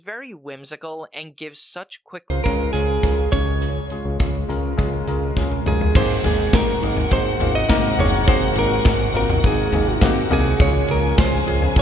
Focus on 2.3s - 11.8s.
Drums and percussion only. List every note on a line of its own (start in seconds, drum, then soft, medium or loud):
2.30 closed hi-hat soft
2.45 kick medium
2.45 closed hi-hat medium
2.75 closed hi-hat medium
3.03 kick medium
3.03 closed hi-hat medium
3.33 kick medium
3.33 closed hi-hat medium
3.62 closed hi-hat medium
3.90 closed hi-hat medium
4.20 kick medium
4.20 closed hi-hat medium
4.50 closed hi-hat medium
4.78 kick medium
4.78 closed hi-hat medium
5.08 closed hi-hat medium
5.37 kick medium
5.37 snare soft
5.51 high tom soft
5.66 mid tom medium
5.81 floor tom medium
5.94 kick loud
5.94 crash medium
5.94 shaker medium
6.09 shaker medium
6.23 floor tom medium
6.23 ride medium
6.23 shaker medium
6.37 shaker soft
6.53 kick loud
6.53 snare loud
6.53 ride medium
6.53 shaker medium
6.67 shaker soft
6.83 ride medium
6.97 floor tom medium
6.97 shaker medium
7.11 kick medium
7.11 ride medium
7.11 shaker medium
7.26 shaker soft
7.40 floor tom medium
7.40 ride medium
7.40 shaker soft
7.55 shaker soft
7.69 kick loud
7.69 snare loud
7.69 ride medium
7.69 shaker medium
7.83 shaker medium
7.98 floor tom medium
7.98 ride medium
7.98 shaker medium
8.12 shaker soft
8.27 kick loud
8.27 ride medium
8.27 shaker medium
8.42 shaker medium
8.55 ride medium
8.55 shaker soft
8.71 shaker soft
8.85 kick loud
8.85 snare loud
8.85 ride medium
8.85 shaker medium
9.00 shaker soft
9.15 ride medium
9.29 floor tom medium
9.29 shaker soft
9.43 kick medium
9.43 ride medium
9.43 shaker medium
9.58 shaker medium
9.72 floor tom medium
9.72 ride medium
9.72 shaker soft
9.87 shaker medium
10.01 kick loud
10.01 snare loud
10.01 ride medium
10.01 shaker medium
10.16 shaker medium
10.31 floor tom medium
10.31 ride medium
10.31 shaker medium
10.45 shaker soft
10.58 kick loud
10.58 ride medium
10.58 shaker medium
10.74 shaker medium
10.88 ride medium
10.88 shaker medium
11.03 shaker soft
11.18 kick loud
11.18 snare loud
11.18 ride medium
11.18 shaker medium
11.33 shaker soft
11.48 ride medium
11.62 floor tom medium
11.62 shaker medium
11.76 kick loud
11.76 ride medium
11.76 shaker medium